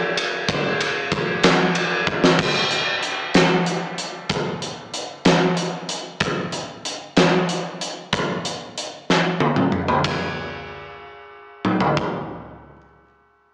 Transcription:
0.17 ride medium
0.48 kick loud
0.48 ride loud
0.80 ride medium
1.12 kick medium
1.12 ride medium
1.44 snare loud
1.44 ride loud
1.75 ride medium
2.07 kick medium
2.24 snare medium
2.39 kick loud
2.39 crash medium
2.71 closed hi-hat medium
3.03 closed hi-hat medium
3.34 snare loud
3.34 closed hi-hat medium
3.66 closed hi-hat medium
3.98 closed hi-hat medium
4.30 kick loud
4.30 closed hi-hat medium
4.62 closed hi-hat medium
4.94 closed hi-hat medium
5.25 snare loud
5.25 closed hi-hat medium
5.57 closed hi-hat medium
5.89 closed hi-hat medium
6.20 kick loud
6.20 closed hi-hat medium
6.52 closed hi-hat medium
6.85 closed hi-hat medium
7.17 snare medium
7.17 closed hi-hat medium
7.49 closed hi-hat medium
7.81 closed hi-hat medium
8.13 kick medium
8.13 closed hi-hat medium
8.45 closed hi-hat medium
8.78 closed hi-hat medium
9.10 snare soft
9.40 high tom medium
9.56 mid tom medium
9.72 mid tom medium
9.88 floor tom medium
10.04 kick medium
10.04 ride medium
11.65 mid tom soft
11.80 floor tom medium
11.97 kick medium

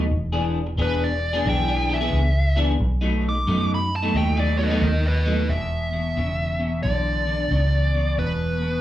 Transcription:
0.11 0.76 E1 loud
0.32 0.59 E3 medium
0.32 0.58 B3 medium
0.32 0.58 D4 medium
0.32 0.58 G#4 medium
0.67 muted clean electric guitar stroke medium
0.78 1.43 E1 medium
0.78 1.06 E3 medium
0.78 1.07 B3 medium
0.78 1.07 D4 medium
0.78 1.07 G#4 loud
0.82 1.02 B4 medium
1.04 1.46 D5 medium
1.33 1.44 E3 medium
1.33 1.45 B3 medium
1.33 1.45 D4 loud
1.33 1.46 G#4 loud
1.46 2.11 B1 medium
1.46 1.67 E3 medium
1.46 1.67 B3 medium
1.46 1.67 D4 medium
1.46 1.67 G#4 medium
1.46 1.91 G5 loud
1.68 1.88 E3 medium
1.68 1.88 B3 medium
1.68 1.89 D4 medium
1.68 1.89 G#4 medium
1.89 2.00 E3 medium
1.89 2.00 B3 medium
1.89 2.00 D4 medium
1.89 1.99 G#4 medium
1.94 2.58 E5 medium
2.01 2.20 E3 medium
2.01 2.20 B3 medium
2.01 2.20 D4 medium
2.01 2.19 G#4 loud
2.13 2.78 C#2 medium
2.56 2.72 E3 medium
2.56 2.72 B3 medium
2.56 2.72 D4 medium
2.56 2.72 G#4 medium
2.80 3.45 B1 loud
3.01 3.27 B2 medium
3.01 3.27 F#3 medium
3.01 3.27 A3 medium
3.01 3.27 D#4 medium
3.29 3.71 D6 loud
3.35 muted clean electric guitar stroke soft
3.47 4.13 F#2 medium
3.47 3.76 B2 medium
3.47 3.76 F#3 medium
3.47 3.76 A3 medium
3.47 3.76 D#4 medium
3.74 3.94 B5 medium
3.96 4.16 A5 medium
4.03 4.14 B2 medium
4.03 4.14 F#3 medium
4.03 4.14 A3 medium
4.03 4.15 D#4 loud
4.14 4.80 D#2 medium
4.14 4.37 B2 medium
4.14 4.36 F#3 medium
4.14 4.36 A3 medium
4.14 4.35 D#4 medium
4.14 4.38 G5 medium
4.37 4.57 B2 medium
4.37 4.57 F#3 medium
4.37 4.58 A3 medium
4.37 4.58 D#4 medium
4.37 4.58 D5 medium
4.58 4.70 B2 medium
4.58 4.70 F#3 medium
4.58 4.69 A3 medium
4.58 4.69 D#4 medium
4.58 5.49 D#5 medium
4.63 4.83 B4 medium
4.70 4.89 B2 medium
4.70 4.89 F#3 medium
4.70 4.89 A3 medium
4.70 4.89 D#4 loud
4.82 5.47 D#2 medium
4.82 5.05 A#4 loud
5.08 5.50 B4 loud
5.25 5.41 B2 medium
5.25 5.41 F#3 medium
5.25 5.41 A3 loud
5.25 5.42 D#4 loud
5.49 6.14 E1 medium
5.49 5.89 E2 medium
5.49 5.89 B2 medium
5.49 6.82 E5 loud
5.93 6.14 E2 medium
5.93 6.15 B2 medium
6.17 6.82 E1 medium
6.17 6.56 E2 medium
6.17 6.56 C#3 medium
6.59 6.81 E2 medium
6.59 6.82 B2 medium
6.83 7.49 B1 medium
6.83 7.23 E2 medium
6.83 7.23 D3 medium
6.83 8.22 D5 medium
7.27 7.49 E2 medium
7.27 7.49 D3 medium
7.51 8.16 C#2 medium
7.51 7.90 E2 medium
7.51 7.90 C#3 medium
7.94 8.16 E2 medium
7.94 8.16 B2 medium
8.18 8.81 E1 medium
8.18 8.57 E2 medium
8.18 8.58 B2 medium
8.18 8.81 B4 medium
8.61 8.81 E2 medium
8.61 8.81 B2 medium

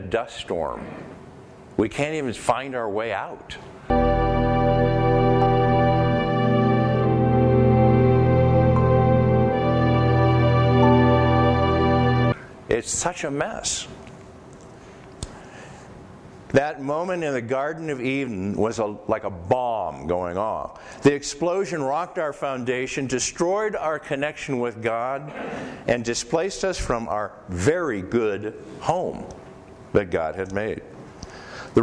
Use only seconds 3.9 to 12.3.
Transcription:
3.90 6.23 E1 soft
3.90 6.23 E2 soft
3.90 6.23 B3 soft
3.90 6.23 G4 soft
3.90 6.23 B4 soft
3.90 6.23 D5 soft
3.90 7.06 D5 soft
3.90 5.40 G5 soft
3.90 6.23 G5 soft
3.90 sub drop soft
5.41 7.89 G5 soft
6.27 9.55 E1 soft
6.27 9.55 E2 soft
6.27 9.59 A3 soft
6.27 9.55 G4 soft
6.27 9.59 A4 soft
6.27 9.59 C5 soft
6.27 9.56 G5 soft
7.12 9.60 C5 soft
8.76 11.20 C6 soft
9.59 12.32 E1 soft
9.59 12.32 E2 soft
9.59 12.32 B3 soft
9.59 12.32 G4 soft
9.59 12.32 D5 soft
9.59 12.32 G5 soft
10.83 12.32 A5 soft

